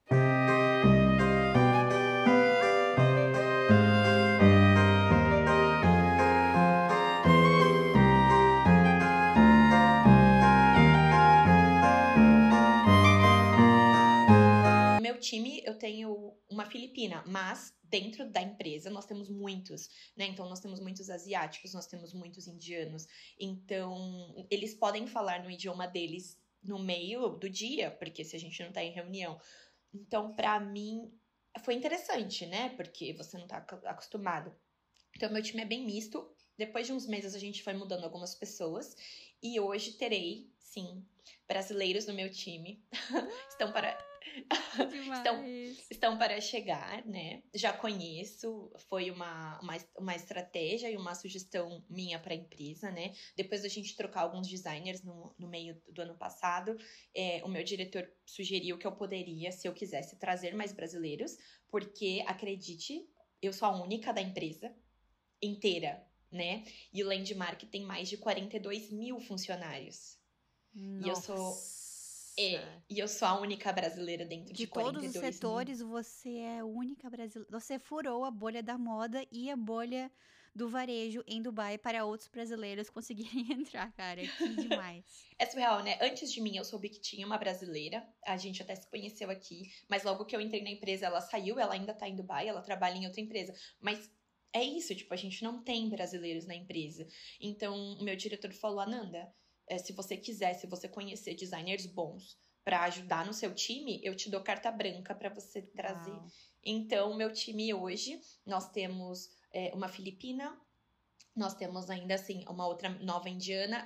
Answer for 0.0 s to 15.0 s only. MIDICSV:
0, 0, Header, 1, 5, 480
1, 0, Start_track
1, 0, Key_signature, -3, "minor"
1, 0, Tempo, 714286
1, 75, Time_signature, 4, 2, 24, 8
1, 4394, Tempo, 704225
1, 7751, Key_signature, -3, "major"
1, 10152, End_track
2, 0, Start_track
2, 0, Title_t, "Violin"
2, 0, Program_c, 0, 40
2, 71, Note_on_c, 0, 75, 62
2, 795, Note_on_c, 0, 77, 67
2, 805, Note_off_c, 0, 75, 0
2, 1042, Note_on_c, 0, 79, 74
2, 1052, Note_off_c, 0, 77, 0
2, 1161, Note_off_c, 0, 79, 0
2, 1168, Note_on_c, 0, 80, 67
2, 1215, Note_off_c, 0, 80, 0
2, 1286, Note_on_c, 0, 79, 60
2, 1524, Note_on_c, 0, 77, 72
2, 1534, Note_off_c, 0, 79, 0
2, 2003, Note_off_c, 0, 77, 0
2, 2008, Note_on_c, 0, 75, 57
2, 2122, Note_off_c, 0, 75, 0
2, 2128, Note_on_c, 0, 74, 55
2, 2175, Note_off_c, 0, 74, 0
2, 2248, Note_on_c, 0, 75, 64
2, 2489, Note_on_c, 0, 77, 78
2, 2499, Note_off_c, 0, 75, 0
2, 2960, Note_off_c, 0, 77, 0
2, 2965, Note_on_c, 0, 75, 73
2, 3437, Note_on_c, 0, 72, 66
2, 3447, Note_off_c, 0, 75, 0
2, 3552, Note_off_c, 0, 72, 0
2, 3569, Note_on_c, 0, 74, 55
2, 3613, Note_off_c, 0, 74, 0
2, 3678, Note_on_c, 0, 75, 65
2, 3921, Note_on_c, 0, 80, 74
2, 3931, Note_off_c, 0, 75, 0
2, 4638, Note_off_c, 0, 80, 0
2, 4648, Note_on_c, 0, 82, 73
2, 4876, Note_off_c, 0, 82, 0
2, 4885, Note_on_c, 0, 84, 82
2, 5014, Note_on_c, 0, 85, 78
2, 5024, Note_off_c, 0, 84, 0
2, 5128, Note_on_c, 0, 84, 68
2, 5139, Note_off_c, 0, 85, 0
2, 5357, Note_on_c, 0, 82, 78
2, 5367, Note_off_c, 0, 84, 0
2, 5835, Note_on_c, 0, 80, 66
2, 5845, Note_off_c, 0, 82, 0
2, 5955, Note_off_c, 0, 80, 0
2, 5967, Note_on_c, 0, 79, 71
2, 6013, Note_off_c, 0, 79, 0
2, 6079, Note_on_c, 0, 80, 73
2, 6316, Note_on_c, 0, 82, 83
2, 6327, Note_off_c, 0, 80, 0
2, 6789, Note_off_c, 0, 82, 0
2, 6793, Note_on_c, 0, 80, 90
2, 7271, Note_on_c, 0, 77, 75
2, 7281, Note_off_c, 0, 80, 0
2, 7395, Note_on_c, 0, 79, 69
2, 7405, Note_off_c, 0, 77, 0
2, 7508, Note_on_c, 0, 80, 83
2, 7518, Note_off_c, 0, 79, 0
2, 7741, Note_off_c, 0, 80, 0
2, 7746, Note_on_c, 0, 80, 82
2, 8458, Note_on_c, 0, 82, 82
2, 8468, Note_off_c, 0, 80, 0
2, 8697, Note_off_c, 0, 82, 0
2, 8701, Note_on_c, 0, 84, 102
2, 8827, Note_on_c, 0, 86, 91
2, 8837, Note_off_c, 0, 84, 0
2, 8935, Note_off_c, 0, 86, 0
2, 8939, Note_on_c, 0, 84, 84
2, 9173, Note_off_c, 0, 84, 0
2, 9177, Note_on_c, 0, 82, 87
2, 9667, Note_on_c, 0, 80, 83
2, 9678, Note_off_c, 0, 82, 0
2, 10152, Note_off_c, 0, 80, 0
2, 10152, End_track
3, 0, Start_track
3, 0, Title_t, "Oboe"
3, 0, Program_c, 1, 68
3, 73, Note_on_c, 1, 67, 57
3, 561, Note_on_c, 1, 75, 54
3, 571, Note_off_c, 1, 67, 0
3, 1033, Note_off_c, 1, 75, 0
3, 1037, Note_on_c, 1, 74, 60
3, 1509, Note_off_c, 1, 74, 0
3, 1519, Note_on_c, 1, 71, 57
3, 1756, Note_on_c, 1, 74, 60
3, 1766, Note_off_c, 1, 71, 0
3, 1991, Note_off_c, 1, 74, 0
3, 1995, Note_on_c, 1, 72, 58
3, 2954, Note_on_c, 1, 67, 54
3, 2964, Note_off_c, 1, 72, 0
3, 3190, Note_off_c, 1, 67, 0
3, 3194, Note_on_c, 1, 70, 64
3, 3913, Note_on_c, 1, 68, 50
3, 3923, Note_off_c, 1, 70, 0
3, 4158, Note_on_c, 1, 70, 55
3, 4169, Note_off_c, 1, 68, 0
3, 4394, Note_off_c, 1, 70, 0
3, 4398, Note_on_c, 1, 72, 52
3, 4632, Note_off_c, 1, 72, 0
3, 4636, Note_on_c, 1, 74, 52
3, 4877, Note_on_c, 1, 72, 61
3, 4887, Note_off_c, 1, 74, 0
3, 5185, Note_off_c, 1, 72, 0
3, 5356, Note_on_c, 1, 67, 66
3, 5809, Note_off_c, 1, 67, 0
3, 5837, Note_on_c, 1, 68, 63
3, 6306, Note_off_c, 1, 68, 0
3, 6316, Note_on_c, 1, 65, 56
3, 6550, Note_off_c, 1, 65, 0
3, 6558, Note_on_c, 1, 74, 53
3, 6799, Note_on_c, 1, 72, 53
3, 6809, Note_off_c, 1, 74, 0
3, 7035, Note_off_c, 1, 72, 0
3, 7039, Note_on_c, 1, 70, 69
3, 7756, Note_on_c, 1, 68, 60
3, 7766, Note_off_c, 1, 70, 0
3, 7989, Note_off_c, 1, 68, 0
3, 7994, Note_on_c, 1, 72, 65
3, 8229, Note_on_c, 1, 70, 51
3, 8239, Note_off_c, 1, 72, 0
3, 8471, Note_on_c, 1, 74, 57
3, 8481, Note_off_c, 1, 70, 0
3, 8701, Note_off_c, 1, 74, 0
3, 8705, Note_on_c, 1, 75, 69
3, 9179, Note_off_c, 1, 75, 0
3, 9187, Note_on_c, 1, 74, 74
3, 9557, Note_off_c, 1, 74, 0
3, 9672, Note_on_c, 1, 72, 62
3, 9905, Note_off_c, 1, 72, 0
3, 9909, Note_on_c, 1, 75, 67
3, 10152, Note_off_c, 1, 75, 0
3, 10152, End_track
4, 0, Start_track
4, 0, Title_t, "Harpsichord"
4, 0, Program_c, 2, 6
4, 78, Note_on_c, 2, 48, 44
4, 320, Note_on_c, 2, 67, 39
4, 324, Note_on_c, 2, 72, 40
4, 536, Note_off_c, 2, 48, 0
4, 557, Note_on_c, 2, 36, 41
4, 667, Note_off_c, 2, 67, 0
4, 670, Note_off_c, 2, 72, 0
4, 801, Note_on_c, 2, 67, 31
4, 805, Note_on_c, 2, 72, 35
4, 974, Note_off_c, 2, 67, 0
4, 976, Note_off_c, 2, 72, 0
4, 1012, Note_off_c, 2, 36, 0
4, 1038, Note_on_c, 2, 47, 45
4, 1280, Note_on_c, 2, 67, 33
4, 1282, Note_on_c, 2, 74, 39
4, 1492, Note_off_c, 2, 47, 0
4, 1519, Note_on_c, 2, 59, 47
4, 1626, Note_off_c, 2, 67, 0
4, 1627, Note_off_c, 2, 74, 0
4, 1764, Note_on_c, 2, 67, 36
4, 1766, Note_on_c, 2, 74, 38
4, 1936, Note_off_c, 2, 67, 0
4, 1938, Note_off_c, 2, 74, 0
4, 1974, Note_off_c, 2, 59, 0
4, 1998, Note_on_c, 2, 48, 43
4, 2245, Note_on_c, 2, 60, 39
4, 2246, Note_on_c, 2, 67, 36
4, 2248, Note_on_c, 2, 72, 40
4, 2453, Note_off_c, 2, 48, 0
4, 2478, Note_on_c, 2, 44, 43
4, 2588, Note_off_c, 2, 60, 0
4, 2589, Note_off_c, 2, 67, 0
4, 2590, Note_off_c, 2, 72, 0
4, 2719, Note_on_c, 2, 60, 31
4, 2720, Note_on_c, 2, 67, 31
4, 2725, Note_on_c, 2, 72, 35
4, 2890, Note_off_c, 2, 60, 0
4, 2890, Note_off_c, 2, 67, 0
4, 2893, Note_off_c, 2, 72, 0
4, 2928, Note_off_c, 2, 44, 0
4, 2959, Note_on_c, 2, 43, 47
4, 3196, Note_on_c, 2, 60, 37
4, 3200, Note_on_c, 2, 67, 36
4, 3203, Note_on_c, 2, 72, 38
4, 3403, Note_off_c, 2, 43, 0
4, 3432, Note_on_c, 2, 39, 42
4, 3538, Note_off_c, 2, 60, 0
4, 3541, Note_off_c, 2, 67, 0
4, 3543, Note_off_c, 2, 72, 0
4, 3674, Note_on_c, 2, 60, 39
4, 3675, Note_on_c, 2, 67, 36
4, 3677, Note_on_c, 2, 72, 40
4, 3848, Note_off_c, 2, 60, 0
4, 3849, Note_off_c, 2, 67, 0
4, 3851, Note_off_c, 2, 72, 0
4, 3889, Note_off_c, 2, 39, 0
4, 3919, Note_on_c, 2, 41, 45
4, 4157, Note_on_c, 2, 60, 38
4, 4159, Note_on_c, 2, 68, 39
4, 4162, Note_on_c, 2, 72, 44
4, 4369, Note_off_c, 2, 41, 0
4, 4396, Note_on_c, 2, 53, 45
4, 4500, Note_off_c, 2, 60, 0
4, 4502, Note_off_c, 2, 68, 0
4, 4504, Note_off_c, 2, 72, 0
4, 4634, Note_on_c, 2, 60, 31
4, 4638, Note_on_c, 2, 68, 34
4, 4641, Note_on_c, 2, 72, 33
4, 4807, Note_off_c, 2, 60, 0
4, 4809, Note_off_c, 2, 68, 0
4, 4811, Note_off_c, 2, 72, 0
4, 4848, Note_off_c, 2, 53, 0
4, 4873, Note_on_c, 2, 40, 48
4, 5112, Note_on_c, 2, 60, 37
4, 5116, Note_on_c, 2, 67, 38
4, 5117, Note_on_c, 2, 72, 38
4, 5323, Note_off_c, 2, 40, 0
4, 5349, Note_on_c, 2, 36, 50
4, 5458, Note_off_c, 2, 60, 0
4, 5460, Note_off_c, 2, 67, 0
4, 5461, Note_off_c, 2, 72, 0
4, 5593, Note_on_c, 2, 60, 39
4, 5596, Note_on_c, 2, 67, 38
4, 5598, Note_on_c, 2, 72, 41
4, 5767, Note_off_c, 2, 60, 0
4, 5769, Note_off_c, 2, 67, 0
4, 5770, Note_off_c, 2, 72, 0
4, 5805, Note_off_c, 2, 36, 0
4, 5835, Note_on_c, 2, 41, 50
4, 6073, Note_on_c, 2, 60, 42
4, 6076, Note_on_c, 2, 65, 37
4, 6077, Note_on_c, 2, 72, 41
4, 6246, Note_off_c, 2, 60, 0
4, 6288, Note_off_c, 2, 41, 0
4, 6313, Note_on_c, 2, 38, 47
4, 6421, Note_off_c, 2, 65, 0
4, 6421, Note_off_c, 2, 72, 0
4, 6553, Note_on_c, 2, 60, 35
4, 6555, Note_on_c, 2, 65, 35
4, 6558, Note_on_c, 2, 72, 41
4, 6725, Note_off_c, 2, 60, 0
4, 6727, Note_off_c, 2, 65, 0
4, 6729, Note_off_c, 2, 72, 0
4, 6765, Note_off_c, 2, 38, 0
4, 6792, Note_on_c, 2, 36, 48
4, 7033, Note_on_c, 2, 60, 40
4, 7035, Note_on_c, 2, 65, 37
4, 7039, Note_on_c, 2, 72, 47
4, 7205, Note_off_c, 2, 60, 0
4, 7244, Note_off_c, 2, 36, 0
4, 7272, Note_on_c, 2, 39, 48
4, 7379, Note_off_c, 2, 65, 0
4, 7381, Note_off_c, 2, 72, 0
4, 7513, Note_on_c, 2, 60, 40
4, 7516, Note_on_c, 2, 65, 43
4, 7519, Note_on_c, 2, 72, 41
4, 7685, Note_off_c, 2, 60, 0
4, 7687, Note_off_c, 2, 65, 0
4, 7689, Note_off_c, 2, 72, 0
4, 7724, Note_off_c, 2, 39, 0
4, 7751, Note_on_c, 2, 41, 50
4, 7995, Note_on_c, 2, 58, 41
4, 7996, Note_on_c, 2, 65, 40
4, 8001, Note_on_c, 2, 74, 48
4, 8201, Note_off_c, 2, 41, 0
4, 8225, Note_on_c, 2, 38, 54
4, 8338, Note_off_c, 2, 58, 0
4, 8339, Note_off_c, 2, 65, 0
4, 8342, Note_off_c, 2, 74, 0
4, 8466, Note_on_c, 2, 58, 36
4, 8469, Note_on_c, 2, 65, 40
4, 8473, Note_on_c, 2, 74, 44
4, 8641, Note_off_c, 2, 58, 0
4, 8643, Note_off_c, 2, 65, 0
4, 8645, Note_off_c, 2, 74, 0
4, 8682, Note_off_c, 2, 38, 0
4, 8709, Note_on_c, 2, 43, 55
4, 8957, Note_on_c, 2, 58, 41
4, 8959, Note_on_c, 2, 63, 41
4, 8960, Note_on_c, 2, 75, 48
4, 9163, Note_off_c, 2, 43, 0
4, 9194, Note_on_c, 2, 46, 54
4, 9301, Note_off_c, 2, 58, 0
4, 9303, Note_off_c, 2, 63, 0
4, 9303, Note_off_c, 2, 75, 0
4, 9433, Note_on_c, 2, 58, 38
4, 9437, Note_on_c, 2, 63, 38
4, 9439, Note_on_c, 2, 75, 46
4, 9606, Note_off_c, 2, 58, 0
4, 9609, Note_off_c, 2, 63, 0
4, 9610, Note_off_c, 2, 75, 0
4, 9647, Note_off_c, 2, 46, 0
4, 9677, Note_on_c, 2, 44, 48
4, 9678, Note_on_c, 2, 56, 53
4, 9910, Note_off_c, 2, 56, 0
4, 9920, Note_on_c, 2, 60, 43
4, 9921, Note_on_c, 2, 65, 46
4, 9924, Note_on_c, 2, 75, 47
4, 10130, Note_off_c, 2, 44, 0
4, 10152, Note_off_c, 2, 60, 0
4, 10152, Note_off_c, 2, 65, 0
4, 10152, Note_off_c, 2, 75, 0
4, 10152, End_track
5, 0, Start_track
5, 0, Title_t, "Cello"
5, 0, Program_c, 3, 42
5, 75, Note_on_c, 3, 48, 62
5, 534, Note_off_c, 3, 48, 0
5, 564, Note_on_c, 3, 36, 55
5, 1015, Note_off_c, 3, 36, 0
5, 1038, Note_on_c, 3, 47, 54
5, 1492, Note_off_c, 3, 47, 0
5, 1517, Note_on_c, 3, 59, 62
5, 1973, Note_off_c, 3, 59, 0
5, 1999, Note_on_c, 3, 48, 55
5, 2454, Note_off_c, 3, 48, 0
5, 2481, Note_on_c, 3, 44, 57
5, 2930, Note_off_c, 3, 44, 0
5, 2957, Note_on_c, 3, 43, 63
5, 3402, Note_off_c, 3, 43, 0
5, 3429, Note_on_c, 3, 39, 57
5, 3888, Note_off_c, 3, 39, 0
5, 3915, Note_on_c, 3, 41, 65
5, 4367, Note_off_c, 3, 41, 0
5, 4398, Note_on_c, 3, 53, 53
5, 4849, Note_off_c, 3, 53, 0
5, 4878, Note_on_c, 3, 40, 60
5, 5326, Note_off_c, 3, 40, 0
5, 5355, Note_on_c, 3, 36, 60
5, 5809, Note_off_c, 3, 36, 0
5, 5838, Note_on_c, 3, 41, 70
5, 6289, Note_off_c, 3, 41, 0
5, 6316, Note_on_c, 3, 38, 63
5, 6766, Note_off_c, 3, 38, 0
5, 6791, Note_on_c, 3, 36, 69
5, 7243, Note_off_c, 3, 36, 0
5, 7270, Note_on_c, 3, 39, 58
5, 7723, Note_off_c, 3, 39, 0
5, 7744, Note_on_c, 3, 41, 71
5, 8198, Note_off_c, 3, 41, 0
5, 8222, Note_on_c, 3, 38, 69
5, 8680, Note_off_c, 3, 38, 0
5, 8706, Note_on_c, 3, 43, 74
5, 9162, Note_off_c, 3, 43, 0
5, 9189, Note_on_c, 3, 46, 67
5, 9644, Note_off_c, 3, 46, 0
5, 9669, Note_on_c, 3, 44, 81
5, 10126, Note_off_c, 3, 44, 0
5, 10152, End_track
0, 0, End_of_file